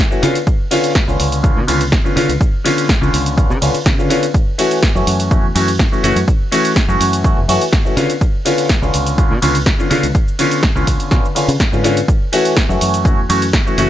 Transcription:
0.10 E3 A3 C#4 F#4, shaker
0.22 C#3 D3 B3 C#4 F4, open hi-hat, ride, shaker
0.35 closed hi-hat, shaker
0.47 kick, closed hi-hat, shaker
0.71 D3 B3 C#4 F4, open hi-hat, ride, shaker
0.84 closed hi-hat, shaker
0.95 kick, snare, closed hi-hat, shaker
1.08 C#2 D3 B3 C#4 F4, shaker
1.20 C#2, open hi-hat, ride, shaker
1.32 closed hi-hat, shaker
1.43 D3 B3 C#4 F4, kick, closed hi-hat, shaker
1.57 B2
1.67 C#2 D3 B3 C#4 F4, open hi-hat, ride, shaker
1.81 closed hi-hat, shaker
1.92 kick, snare, closed hi-hat, shaker
2.04 D3 B3 C#4 F4, shaker
2.16 C#3 D3 B3 C#4 F4, open hi-hat, ride, shaker
2.29 C#2, closed hi-hat, shaker
2.41 kick, closed hi-hat, shaker
2.64 D3 B3 C#4 F4, open hi-hat, ride, shaker
2.78 closed hi-hat, shaker
2.89 kick, snare, closed hi-hat, shaker
3.01 C#2 D3 B3 C#4 F4, shaker
3.13 C#2, open hi-hat, ride, shaker
3.26 closed hi-hat, shaker
3.37 D3 B3 C#4 F4, kick, closed hi-hat, shaker
3.50 C#3, shaker
3.61 C#2 D3 B3 C#4 F4, open hi-hat, ride, shaker
3.75 muted fingered electric bass stroke, closed hi-hat, shaker
3.86 C#3, kick, snare, closed hi-hat, shaker
3.98 D3 B3 C#4 F4, shaker
4.10 D3 B3 C#4 F4, open hi-hat, ride, shaker
4.23 closed hi-hat, shaker
4.34 kick, closed hi-hat, shaker
4.58 E3 A3 C#4 F#4, open hi-hat, ride, shaker
4.71 closed hi-hat, shaker
4.83 kick, snare, closed hi-hat, shaker
4.95 F#2 E3 A3 C#4 F#4, shaker
5.07 F#2, open hi-hat, ride, shaker
5.20 closed hi-hat, shaker
5.31 E3 A3 C#4 F#4, kick, closed hi-hat, shaker
5.44 E2
5.55 F#2 E3 A3 C#4 F#4, open hi-hat, ride, shaker
5.68 closed hi-hat, shaker
5.79 kick, snare, closed hi-hat, shaker
5.91 E3 A3 C#4 F#4, shaker
6.03 F#1 E3 A3 C#4 F#4, open hi-hat, ride, shaker
6.16 F#2, closed hi-hat, shaker
6.28 kick, closed hi-hat, shaker
6.51 E3 A3 C#4 F#4, open hi-hat, ride, shaker
6.65 closed hi-hat, shaker
6.76 kick, snare, closed hi-hat, shaker
6.88 F#2 E3 A3 C#4 F#4, shaker
7.00 F#2, open hi-hat, ride, shaker
7.13 closed hi-hat, shaker
7.24 E3 A3 C#4 F#4, kick, closed hi-hat, shaker
7.37 F#1
7.48 F#2 E3 A3 C#4 F#4, open hi-hat, ride, shaker
7.61 closed hi-hat, shaker
7.73 kick, snare, closed hi-hat, shaker
7.85 E3 A3 C#4 F#4, shaker
7.97 C#3 D3 B3 C#4 F4, open hi-hat, ride, shaker
8.10 closed hi-hat, shaker
8.21 kick, closed hi-hat, shaker
8.45 D3 B3 C#4 F4, open hi-hat, ride, shaker
8.58 closed hi-hat, shaker
8.69 kick, snare, closed hi-hat, shaker
8.82 C#2 D3 B3 C#4 F4, shaker
8.94 C#2, open hi-hat, ride, shaker
9.06 closed hi-hat, shaker
9.18 D3 B3 C#4 F4, kick, closed hi-hat, shaker
9.31 B2
9.42 C#2 D3 B3 C#4 F4, open hi-hat, ride, shaker
9.55 closed hi-hat, shaker
9.66 kick, snare, closed hi-hat, shaker
9.79 D3 B3 C#4 F4, shaker
9.90 C#3 D3 B3 C#4 F4, open hi-hat, ride, shaker
10.03 C#2, closed hi-hat, shaker
10.15 kick, closed hi-hat, shaker
10.28 shaker
10.39 D3 B3 C#4 F4, open hi-hat, ride, shaker
10.51 closed hi-hat, shaker
10.63 kick, snare, closed hi-hat, shaker
10.75 C#2 D3 B3 C#4 F4, shaker
10.87 C#2, kick, open hi-hat, ride, shaker
11.00 closed hi-hat, shaker
11.11 B2 D3 B3 C#4 F4, kick, snare, closed hi-hat, shaker
11.25 shaker
11.35 D3 B3 C#4 F4, open hi-hat, ride, shaker
11.48 C#3, closed hi-hat, shaker
11.60 kick, snare, closed hi-hat, shaker
11.72 G#2 D3 B3 C#4 F4, shaker
11.84 D3 B3 C#4 F4, open hi-hat, ride, shaker
11.97 closed hi-hat, shaker
12.08 kick, closed hi-hat, shaker
12.32 E3 A3 C#4 F#4, open hi-hat, ride, shaker
12.45 closed hi-hat, shaker
12.57 kick, snare, closed hi-hat, shaker
12.69 F#2 E3 A3 C#4 F#4, shaker
12.81 F#2, open hi-hat, ride, shaker
12.94 closed hi-hat, shaker
13.05 E3 A3 C#4 F#4, kick, closed hi-hat, shaker
13.18 E2
13.29 F#2 E3 A3 C#4 F#4, open hi-hat, ride, shaker
13.42 closed hi-hat, shaker
13.53 kick, snare, closed hi-hat, shaker
13.66 E3 A3 C#4 F#4, shaker
13.78 F#1 E3 A3 C#4 F#4, open hi-hat, ride, shaker

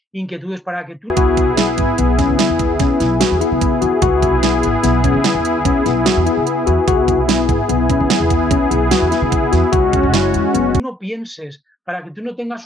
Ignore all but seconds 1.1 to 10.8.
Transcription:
Already playing: B3 E4 G#4
1.17 C#2 F#4, kick, closed hi-hat
1.37 kick, closed hi-hat
1.48 B1
1.57 E4, snare, closed hi-hat
1.78 G#1, kick, closed hi-hat
1.98 B1 B3, closed hi-hat
2.18 C#4, kick, snare, closed hi-hat
2.29 C#3
2.39 E4, snare, closed hi-hat
2.50 E2
2.59 kick, closed hi-hat
2.79 B1 C#4, kick, snare, closed hi-hat
3.00 B1 E4, snare, closed hi-hat
3.20 F#4, snare, closed hi-hat
3.31 E2
3.41 E4, closed hi-hat
3.52 C#3
3.61 kick, closed hi-hat
3.81 E2 F#4, closed hi-hat
4.01 C#2 B3 E4 F#4 G#4, kick, closed hi-hat
4.22 kick, closed hi-hat
4.33 B1
4.43 E4, snare, closed hi-hat
4.63 G#1, closed hi-hat
4.83 B1 B3, snare, closed hi-hat
5.04 C#4, kick, closed hi-hat
5.14 C#3
5.24 E4, snare, closed hi-hat
5.35 E2
5.45 closed hi-hat
5.65 B1 C#4, kick, closed hi-hat
5.86 B1 E4, snare, closed hi-hat
6.06 F#4, snare, closed hi-hat
6.17 E2
6.26 E4, closed hi-hat
6.37 C#3
6.47 closed hi-hat
6.67 E2 F#4, closed hi-hat
6.88 C#2 F#4, kick, closed hi-hat
7.08 kick, closed hi-hat
7.18 B1
7.28 E4, snare, closed hi-hat
7.49 G#1, kick, closed hi-hat
7.69 B1 B3, closed hi-hat
7.89 C#4, kick, closed hi-hat
8.00 C#3
8.10 E4, snare, closed hi-hat
8.20 E2
8.30 kick, closed hi-hat
8.51 B1 C#4, kick, closed hi-hat
8.71 B1 E4, closed hi-hat
8.91 F#4, snare, closed hi-hat
9.02 E2
9.11 E4, snare, closed hi-hat
9.22 C#3
9.32 kick, closed hi-hat
9.52 E2 F#4, snare, closed hi-hat
9.71 C#2 G#3 C#4 F#4, kick, closed hi-hat
9.93 kick, closed hi-hat
10.03 F#1
10.13 E4, snare, closed hi-hat
10.34 E2, closed hi-hat
10.54 F#1 B3, closed hi-hat
10.75 C#4, kick, closed hi-hat

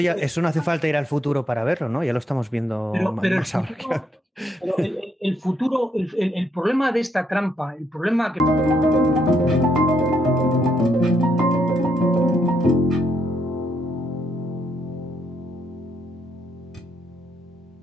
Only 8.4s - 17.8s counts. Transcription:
Already playing: D#2 D#3 C4 D#4 C5 D#5 G5 C6
8.47 D#5
8.58 C5
8.66 D#4
8.70 G5
8.83 D#3 D#5
8.93 C5
8.98 C4
9.04 D#3
9.12 D#3 G5
9.27 F2 D#5
9.39 C5
9.44 C3
9.52 C3
9.60 C4 A5
9.76 D#4 C6
9.88 D#5
10.00 C5
10.08 D#4
10.12 A5
10.25 C3 D#5
10.38 C5
10.43 C4
10.52 C3
10.62 C3
10.66 A5
10.79 A#2 C#5
10.94 C5
11.00 F3
11.10 F3
11.19 C4 A#5
11.39 C#4 C6
11.54 C#5
11.69 C5
11.79 C#4
11.84 A#5
12.00 F3 C#5
12.16 C5
12.21 C4
12.32 F3
12.42 F3
12.48 A#5
12.64 F2 C3 A3 C4 D#4 F4

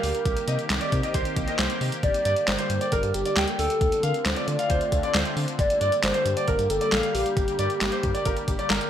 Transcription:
Already playing: D3 G3 A#3 G4 F5
0.03 D2 A#4, open hi-hat
0.15 closed hi-hat
0.25 C2 D#3 C4, kick, closed hi-hat
0.37 closed hi-hat
0.48 C3 D#5, closed hi-hat
0.59 closed hi-hat
0.70 C2, snare, clap, closed hi-hat
0.81 D5, closed hi-hat
0.92 C3, kick, closed hi-hat
1.03 D#5, closed hi-hat
1.14 C2 C5, kick, closed hi-hat
1.25 closed hi-hat
1.36 C2, kick, closed hi-hat
1.48 D#5, closed hi-hat
1.59 C2 C5, snare, clap, closed hi-hat
1.70 closed hi-hat
1.81 C3, open hi-hat
1.92 closed hi-hat
2.03 G1 D3 G3 D5, kick, closed hi-hat
2.14 closed hi-hat
2.25 G2 D5, closed hi-hat
2.36 closed hi-hat
2.48 G1 C5, snare, clap, closed hi-hat
2.59 C5, closed hi-hat
2.70 G2, closed hi-hat
2.81 D5, closed hi-hat
2.92 G1 A#4, kick, closed hi-hat
3.03 G2, closed hi-hat
3.14 G1 G4, closed hi-hat
3.25 D5, closed hi-hat
3.36 D2 G4 G5, snare, clap, closed hi-hat
3.48 closed hi-hat
3.59 D2 A4, open hi-hat
3.70 closed hi-hat
3.81 D2 A3 C4 F4, kick, closed hi-hat
3.92 closed hi-hat
4.03 D3 A#4 F5, closed hi-hat
4.14 closed hi-hat
4.25 D2 C5, snare, clap, closed hi-hat
4.36 D5, closed hi-hat
4.48 D3 D5, closed hi-hat
4.59 F5, closed hi-hat
4.70 D2 C5, kick, closed hi-hat
4.81 closed hi-hat
4.92 D2, kick, closed hi-hat
5.03 D5, closed hi-hat
5.14 D2 C5, snare, clap, closed hi-hat
5.25 closed hi-hat
5.37 D3, open hi-hat
5.48 closed hi-hat
5.59 G1 G3 A#3 G4 D5, kick, closed hi-hat
5.70 closed hi-hat
5.81 G2 D5, closed hi-hat
5.92 closed hi-hat
6.03 G1 C5, snare, clap, closed hi-hat
6.14 C5, closed hi-hat
6.25 G2, closed hi-hat
6.37 D5, closed hi-hat
6.48 G1 A#4, kick, closed hi-hat
6.59 G2, closed hi-hat
6.70 G1 A4, closed hi-hat
6.81 D5, closed hi-hat
6.92 A#1 F5, snare, clap, closed hi-hat
7.03 closed hi-hat
7.14 A#1 G4, open hi-hat
7.26 closed hi-hat
7.37 G1, kick, closed hi-hat
7.48 closed hi-hat
7.59 G2 D5, closed hi-hat
7.70 closed hi-hat
7.81 G1, snare, clap, closed hi-hat
7.92 C5, closed hi-hat
8.03 G2, kick, closed hi-hat
8.14 D5, closed hi-hat
8.25 G1 A#4, kick, closed hi-hat
8.37 closed hi-hat
8.48 G1, kick, closed hi-hat
8.59 D5, closed hi-hat
8.70 G1 A#4, snare, clap, closed hi-hat
8.81 closed hi-hat

